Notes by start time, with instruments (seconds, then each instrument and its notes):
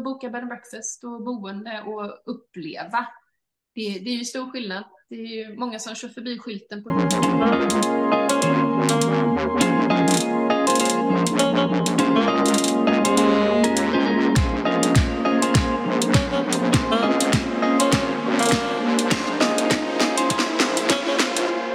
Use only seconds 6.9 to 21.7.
Already playing: ambient pad G#3 A#3 C#4, analog synth pad C#4 A#4 G#5 C6, riser
6.93 wobble bass A#1
7.11 closed hi-hat
7.23 clean electric guitar C#4 F4 G#4 C5, closed hi-hat
7.40 wobble bass C#2, tenor saxophone A#3
7.52 clean electric guitar C#4 F4 G#4 D#5
7.70 closed hi-hat
7.83 closed hi-hat
8.12 clean electric guitar C#4 F4 G#4 D#5
8.29 tenor saxophone C#4, clean electric guitar C#4 F4 G#4 C5, closed hi-hat
8.41 wobble bass G#1, clean electric guitar C#4 F4 G#4 C5, tenor saxophone C#4, closed hi-hat
8.89 tenor saxophone A#3, closed hi-hat
9.02 closed hi-hat
9.31 wobble bass D#2
9.60 wobble bass A#1, clean electric guitar C#4 F4 G#4 C5, closed hi-hat
9.90 clean electric guitar C#4 F4 G#4 D#5
10.08 closed hi-hat
10.11 closed hi-hat
10.14 closed hi-hat
10.17 closed hi-hat
10.20 closed hi-hat
10.50 clean electric guitar C#4 F4 G#4 D#5
10.67 clean electric guitar C#4 F4 G#4 C5, closed hi-hat
10.70 closed hi-hat
10.75 closed hi-hat
10.80 clean electric guitar C#4 F4 G#4 C5, closed hi-hat
10.85 closed hi-hat
10.90 closed hi-hat
11.09 wobble bass A#1
11.27 closed hi-hat
11.39 tenor saxophone C#4, closed hi-hat
11.57 tenor saxophone C#4
11.69 wobble bass A#1
11.86 closed hi-hat
11.98 clean electric guitar C#4 F4 G#4 C5, closed hi-hat
12.15 wobble bass C#2, tenor saxophone A#3
12.28 clean electric guitar C#4 F4 G#4 D#5
12.46 closed hi-hat
12.48 closed hi-hat
12.54 closed hi-hat
12.58 closed hi-hat
12.64 closed hi-hat
12.68 closed hi-hat
12.87 wobble bass C#2, clean electric guitar C#4 F4 G#4 D#5
13.05 wobble bass D#2, tenor saxophone G#3, clean electric guitar C#4 F4 G#4 C5, closed hi-hat
13.17 clean electric guitar C#4 F4 G#4 C5, closed hi-hat
13.64 clean electric guitar C#4 F4 G#4 A#4, closed hi-hat
13.77 closed hi-hat
13.93 wobble bass C#2, clean electric guitar C#4 F4 G#4 C5
14.06 clean electric guitar C#4 F4 G#4 A#4
14.36 wobble bass A#1, clean electric guitar C#4 F4 G#4 C5, ambient pad C5, kick, snare, closed hi-hat
14.65 clean electric guitar C#4 F4 G#4 D#5
14.83 closed hi-hat
14.95 kick, snare, closed hi-hat
15.25 clean electric guitar C#4 F4 G#4 D#5
15.42 clean electric guitar C#4 F4 G#4 C5, closed hi-hat
15.54 clean electric guitar C#4 F4 G#4 C5, kick, snare, closed hi-hat
15.85 wobble bass A#1
16.02 closed hi-hat
16.14 tenor saxophone C#4, kick, snare, closed hi-hat
16.32 tenor saxophone C#4
16.44 wobble bass A#1
16.53 closed hi-hat
16.73 clean electric guitar C#4 F4 G#4 C5, kick, snare, closed hi-hat
16.91 wobble bass C#2, tenor saxophone A#3
17.03 clean electric guitar C#4 F4 G#4 D#5
17.20 closed hi-hat
17.33 kick, snare, closed hi-hat
17.62 clean electric guitar C#4 F4 G#4 D#5
17.79 tenor saxophone C#4, clean electric guitar C#4 F4 G#4 C5, closed hi-hat
17.92 wobble bass G#1, clean electric guitar C#4 F4 G#4 C5, tenor saxophone C#4, kick, snare, closed hi-hat
18.39 tenor saxophone A#3, closed hi-hat
18.43 closed hi-hat
18.46 closed hi-hat
18.49 snare, closed hi-hat
18.52 kick, closed hi-hat
18.81 wobble bass D#2
18.99 closed hi-hat
19.11 wobble bass A#1, clean electric guitar C#4 F4 G#4 C5, kick, snare, closed hi-hat
19.14 snare
19.17 snare
19.20 snare
19.26 snare
19.41 clean electric guitar C#4 F4 G#4 D#5, snare
19.58 closed hi-hat
19.71 kick, snare, closed hi-hat
20.00 clean electric guitar C#4 F4 G#4 D#5, snare
20.17 clean electric guitar C#4 F4 G#4 C5, closed hi-hat
20.30 clean electric guitar C#4 F4 G#4 C5, kick, closed hi-hat
20.39 snare
20.60 wobble bass A#1, snare
20.77 closed hi-hat
20.90 tenor saxophone C#4, kick, snare, closed hi-hat
21.07 tenor saxophone C#4
21.19 wobble bass A#1, snare
21.37 closed hi-hat